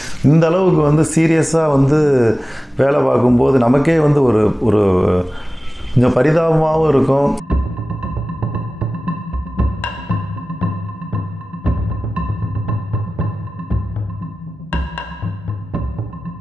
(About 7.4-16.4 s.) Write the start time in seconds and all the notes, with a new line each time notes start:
7.50 taiko, taiko mid, taiko high, high woodblock
7.66 taiko mid
7.77 taiko mid, high woodblock
7.90 taiko mid, taiko high, high woodblock
8.03 taiko, taiko high, high woodblock
8.17 taiko mid
8.29 taiko high, high woodblock
8.41 taiko mid, taiko high, high woodblock
8.54 taiko mid, taiko high, high woodblock
8.81 taiko mid, high woodblock
8.93 taiko high, high woodblock
9.07 taiko high, high woodblock
9.33 taiko, high woodblock
9.46 taiko high, high woodblock
9.57 taiko, taiko low-mid, taiko high, high woodblock
9.84 taiko rim, high woodblock
9.98 taiko high
10.09 taiko low-mid, taiko high, high woodblock
10.36 taiko high, high woodblock
10.49 taiko high, high woodblock
10.61 taiko low-mid, taiko high, high woodblock
10.88 high woodblock
11.01 taiko high, high woodblock
11.13 taiko low-mid, taiko high, high woodblock
11.41 high woodblock
11.53 taiko high, high woodblock
11.64 taiko, taiko low-mid, taiko mid, taiko high, high woodblock
11.77 taiko low-mid, taiko mid
11.90 taiko low-mid, taiko mid, high woodblock
12.04 taiko low-mid, taiko mid, taiko high
12.16 taiko, taiko high, high woodblock
12.29 taiko low-mid, taiko mid
12.42 taiko low-mid, taiko mid, taiko high, high woodblock
12.55 taiko low-mid, taiko mid, taiko high, high woodblock
12.68 taiko low-mid, taiko mid, taiko high, high woodblock
12.93 taiko low-mid, taiko mid, high woodblock
13.06 taiko high
13.19 taiko low-mid, taiko mid, taiko high, high woodblock
13.47 high woodblock
13.58 taiko high, high woodblock
13.70 taiko, taiko low-mid, taiko high, high woodblock
13.96 taiko low-mid
14.08 taiko high, high woodblock
14.21 taiko high, high woodblock
14.46 taiko high
14.60 taiko high
14.72 taiko rim, taiko, taiko high, high woodblock
14.98 taiko rim, high woodblock
15.11 taiko high, high woodblock
15.22 taiko low-mid, taiko high, high woodblock
15.48 taiko low-mid, high woodblock
15.61 taiko high
15.74 taiko, taiko mid, taiko high, high woodblock
15.98 taiko mid
16.12 taiko high, high woodblock
16.25 taiko high, high woodblock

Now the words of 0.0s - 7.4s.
இந்த அளவுக்கு வந்து சீரியஸாக வந்து வேலை பார்க்கும்போது நமக்கே வந்து ஒரு ஒரு கொஞ்சம் பரிதாபமாகவும் இருக்கும்.